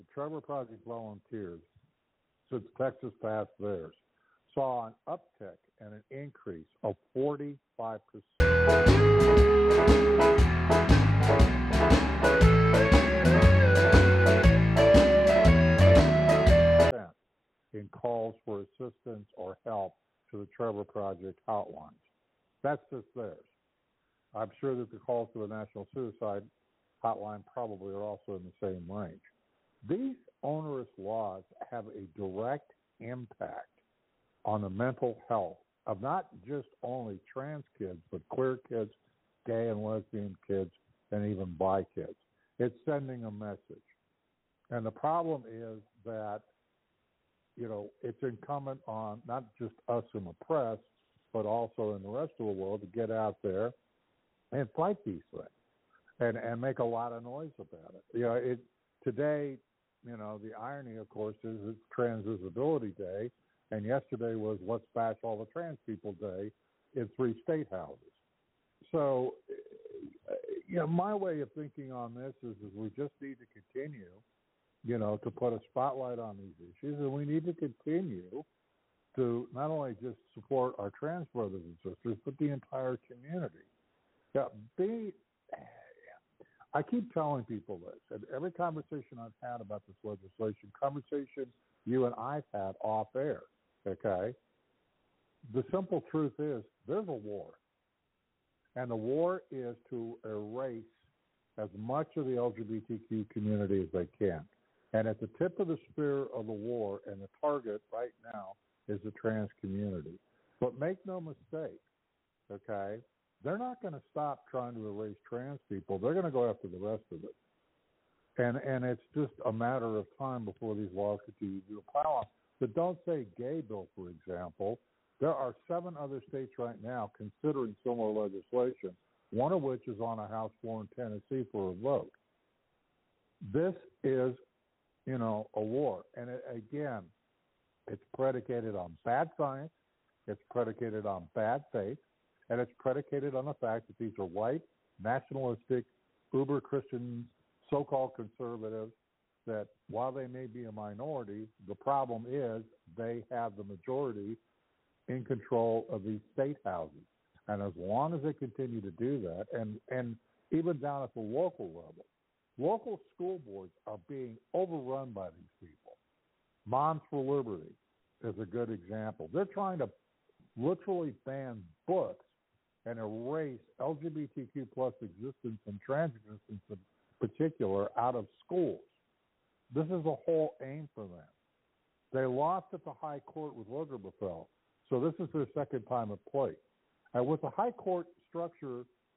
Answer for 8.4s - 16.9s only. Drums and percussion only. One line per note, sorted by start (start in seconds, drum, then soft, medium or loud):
8.69 snare soft
8.69 closed hi-hat medium
8.86 kick medium
8.86 snare loud
8.86 closed hi-hat medium
9.20 snare soft
9.20 closed hi-hat medium
9.37 kick medium
9.37 closed hi-hat medium
9.71 snare soft
9.71 closed hi-hat medium
9.88 kick medium
9.88 snare loud
9.88 closed hi-hat medium
10.21 snare soft
10.21 closed hi-hat medium
10.38 kick medium
10.38 closed hi-hat medium
10.71 snare soft
10.71 closed hi-hat medium
10.89 kick medium
10.89 snare loud
10.89 closed hi-hat medium
11.23 snare soft
11.23 closed hi-hat medium
11.39 kick medium
11.39 snare soft
11.39 closed hi-hat medium
11.73 snare soft
11.73 closed hi-hat medium
11.90 kick medium
11.90 snare loud
11.90 closed hi-hat medium
12.24 snare soft
12.24 closed hi-hat medium
12.41 kick medium
12.41 closed hi-hat medium
12.74 snare soft
12.74 closed hi-hat medium
12.92 kick medium
12.92 snare loud
12.92 closed hi-hat medium
13.25 snare soft
13.25 closed hi-hat medium
13.42 kick medium
13.42 snare soft
13.42 closed hi-hat medium
13.75 snare soft
13.75 closed hi-hat medium
13.92 kick medium
13.92 snare loud
13.92 closed hi-hat medium
14.26 snare soft
14.26 closed hi-hat medium
14.44 kick medium
14.44 closed hi-hat medium
14.77 snare soft
14.77 closed hi-hat medium
14.94 kick medium
14.94 snare loud
14.94 closed hi-hat medium
15.27 snare soft
15.27 closed hi-hat medium
15.45 kick medium
15.45 closed hi-hat medium
15.78 snare soft
15.78 closed hi-hat medium
15.95 kick medium
15.95 snare loud
15.95 closed hi-hat medium
16.29 snare soft
16.29 closed hi-hat medium
16.47 kick medium
16.47 snare soft
16.47 closed hi-hat medium
16.80 snare soft
16.80 closed hi-hat medium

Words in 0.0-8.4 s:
the Trevor Project volunteers, since Texas passed theirs, saw an uptick and an increase of 45%